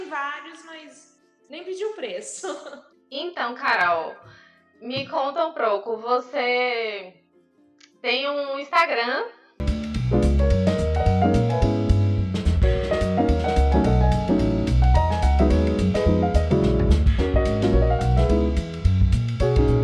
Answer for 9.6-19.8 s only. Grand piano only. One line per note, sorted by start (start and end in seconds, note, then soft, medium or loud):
9.60 9.81 D4 soft
9.60 9.81 F4 soft
10.11 10.22 G#3 medium
10.11 10.22 B3 medium
10.11 10.22 D4 medium
10.11 10.23 F4 medium
10.39 10.68 A#4 medium
10.39 10.65 C#5 medium
10.67 10.98 A#4 medium
10.67 10.93 D#5 medium
10.96 11.24 A#4 medium
10.96 11.50 D#5 medium
10.96 11.20 F#5 medium
11.22 11.33 G#3 medium
11.22 11.33 A#3 medium
11.22 11.34 C#4 medium
11.22 11.34 D#4 medium
11.22 11.61 A#4 medium
11.22 11.60 C#5 medium
11.22 11.51 F5 medium
11.49 12.03 B4 medium
11.49 12.03 E5 medium
11.49 12.01 G#5 medium
11.61 12.17 G#3 medium
11.61 12.18 B3 soft
11.61 12.18 C#4 soft
11.61 12.18 E4 medium
12.63 12.90 F#4 soft
12.63 12.90 A#4 soft
12.63 12.88 C#5 medium
12.91 13.42 F#4 medium
12.91 13.17 A#4 medium
12.91 13.19 D#5 medium
13.17 13.28 F#3 medium
13.17 13.28 A#3 medium
13.17 13.28 C#4 medium
13.17 13.28 D#4 medium
13.17 13.44 A#4 medium
13.17 13.69 C#5 medium
13.17 13.46 F5 medium
13.44 13.82 A#4 medium
13.44 13.82 D#5 medium
13.44 13.73 F#5 loud
13.72 13.83 F#3 medium
13.72 13.83 A3 medium
13.72 13.84 C#4 medium
13.72 13.84 D#4 medium
13.72 13.83 G#5 medium
13.84 14.37 A4 medium
13.84 14.01 D#5 medium
13.84 14.01 F#5 medium
14.01 14.53 D#5 medium
14.01 14.26 G#5 loud
14.29 14.65 F#3 medium
14.29 14.65 A3 medium
14.29 14.66 C#4 medium
14.29 14.66 D#4 medium
14.82 14.95 F#5 medium
14.94 15.47 D#5 medium
14.94 15.10 A#5 loud
15.10 15.21 G#5 medium
15.23 15.38 F#5 medium
15.39 15.76 F#3 medium
15.39 15.77 G#3 medium
15.39 15.77 B3 medium
15.39 15.77 D#4 medium
15.39 15.44 E5 medium
15.50 15.94 G#4 medium
15.50 15.76 C#5 medium
15.94 16.47 G#4 medium
15.94 16.47 B4 medium
15.94 16.20 D#5 medium
16.06 16.21 F3 medium
16.06 16.21 G#3 medium
16.06 16.21 B3 medium
16.06 16.22 D#4 medium
16.22 16.34 F5 medium
16.35 16.40 D#5 medium
16.50 16.88 C#3 medium
16.50 16.87 F#3 medium
16.50 16.87 G#3 medium
16.50 16.88 E4 medium
16.50 17.03 F#4 soft
16.50 17.03 G#4 medium
16.50 16.87 D5 medium
17.18 17.61 C#4 soft
17.18 17.35 F#4 soft
17.18 17.24 A#4 medium
17.36 17.73 F#4 medium
17.36 17.73 A#4 medium
17.36 17.71 D#5 medium
17.62 17.72 F#3 medium
17.62 17.72 A#3 medium
17.62 17.73 C#4 medium
17.62 17.73 F4 medium
17.73 18.25 F#4 medium
17.73 18.26 A#4 medium
17.73 17.77 C#5 medium
17.82 17.91 D#5 medium
17.90 18.01 F5 medium
17.99 18.15 F#5 medium
18.17 18.98 G#4 medium
18.17 18.81 B4 medium
18.17 18.97 E5 medium
18.29 18.44 G#3 medium
18.29 18.44 B3 medium
18.29 18.44 D#4 soft
18.29 18.45 E4 medium
19.40 19.83 F#4 medium
19.40 19.55 G#4 medium
19.40 19.45 C#5 medium
19.57 19.83 C#4 medium
19.57 19.83 D#4 medium
19.57 19.83 G#4 medium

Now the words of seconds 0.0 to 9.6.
em vários, mas nem pedi o preço. Então, Carol, me conta um pouco. Você tem um Instagram,